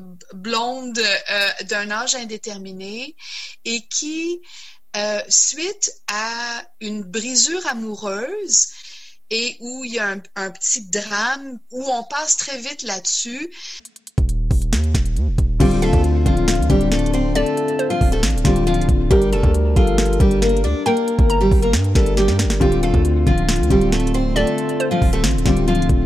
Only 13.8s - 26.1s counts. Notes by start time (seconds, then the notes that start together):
13.85 closed hi-hat
13.96 closed hi-hat
14.07 closed hi-hat
14.18 D#1, kick, closed hi-hat
14.29 closed hi-hat
14.51 D#1, kick, open hi-hat
14.62 closed hi-hat
14.73 D#2, snare, closed hi-hat
14.84 closed hi-hat
14.95 D#1, kick, snare, closed hi-hat
15.06 closed hi-hat
15.16 D#2, closed hi-hat
15.27 D#1
15.38 D#1, kick, closed hi-hat
15.60 D1 D3 G3 C4 F4 G4, kick, closed hi-hat, crash
15.71 closed hi-hat
15.82 D#1 A3 A4 F5, closed hi-hat
15.93 D2, kick, closed hi-hat
16.04 closed hi-hat
16.25 D1 D3 F3 C4 F4, kick, closed hi-hat
16.37 closed hi-hat
16.48 snare, closed hi-hat
16.55 D2, closed hi-hat
16.62 closed hi-hat
16.69 D1 D3 G3 C4 D4 G4, kick, closed hi-hat
16.81 closed hi-hat
16.92 A3 A4, snare, closed hi-hat
16.99 closed hi-hat
17.06 closed hi-hat
17.13 C4 C5, closed hi-hat
17.35 A3 A4 D5, closed hi-hat
17.46 closed hi-hat
17.57 closed hi-hat
17.68 closed hi-hat
17.79 C5, closed hi-hat
17.90 F3 F4
18.01 D1, kick, open hi-hat
18.12 A3 A4, closed hi-hat
18.23 A1, snare, closed hi-hat
18.30 D1, closed hi-hat
18.38 closed hi-hat
18.44 D1 D3 G3 C4 F4 G4, kick, snare, closed hi-hat
18.56 closed hi-hat
18.67 F3 F4, closed hi-hat
18.74 C1, closed hi-hat
18.81 closed hi-hat
18.89 D1, kick, closed hi-hat
19.11 G1 G3 D4 G4 A#4, kick, closed hi-hat
19.22 closed hi-hat
19.33 F1 A3 A4 A5, closed hi-hat
19.43 D2, kick, closed hi-hat
19.54 closed hi-hat
19.76 G1 F3 G3 D4 F4 A4, kick, closed hi-hat
19.87 closed hi-hat
19.98 snare, closed hi-hat
20.06 closed hi-hat
20.13 closed hi-hat
20.19 G1 G3 D4 G4 A#4, kick, closed hi-hat
20.31 closed hi-hat
20.42 A#3 A#4, snare, closed hi-hat
20.49 closed hi-hat
20.57 closed hi-hat
20.64 D2 D4 D5, closed hi-hat
20.86 A#3 A#4 G5, closed hi-hat
20.97 closed hi-hat
21.08 closed hi-hat
21.19 G1, kick, closed hi-hat
21.30 A#5, closed hi-hat
21.41 G3 G4
21.51 G1, kick, open hi-hat
21.62 A#3 A#4, closed hi-hat
21.73 G2, snare, closed hi-hat
21.84 closed hi-hat
21.95 G1 G3 A3 D4 A4 A#4, kick, snare, closed hi-hat
22.06 closed hi-hat
22.17 G3 G4, snare, closed hi-hat
22.28 G2, snare
22.39 snare, closed hi-hat
22.45 G1
22.50 snare
22.60 D1 D3 G3 A3 C4 F4 G4, kick, closed hi-hat
22.72 closed hi-hat
22.83 D#1 A3 A4 F5, closed hi-hat
22.94 D2, kick, closed hi-hat
23.05 closed hi-hat
23.26 D1 D3 F3 C4 F4, kick, closed hi-hat
23.38 closed hi-hat
23.49 snare, closed hi-hat
23.56 D2, closed hi-hat
23.63 closed hi-hat
23.69 D1 D3 G3 C4 F4 G4, kick, closed hi-hat
23.81 closed hi-hat
23.92 A3 A4, snare, closed hi-hat
24.00 closed hi-hat
24.07 closed hi-hat
24.14 C4 C5, closed hi-hat
24.36 A3 A4 D5, closed hi-hat
24.47 closed hi-hat
24.58 closed hi-hat
24.69 closed hi-hat
24.80 C5, closed hi-hat
24.91 F3 F4
25.02 D1, kick, open hi-hat
25.13 A3 A4, closed hi-hat
25.24 A1, snare, closed hi-hat
25.31 D1, closed hi-hat
25.38 closed hi-hat
25.45 D1 D3 G3 C4 F4 G4, kick, snare, closed hi-hat
25.57 closed hi-hat
25.68 F3 F4, closed hi-hat
25.75 C1, closed hi-hat
25.82 closed hi-hat
25.89 D1, kick, closed hi-hat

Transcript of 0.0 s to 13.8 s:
blonde euh, d'un âge indéterminé et qui, euh, suite à une brisure amoureuse, et où il y a un, un, petit drame, où on passe très vite là-dessus,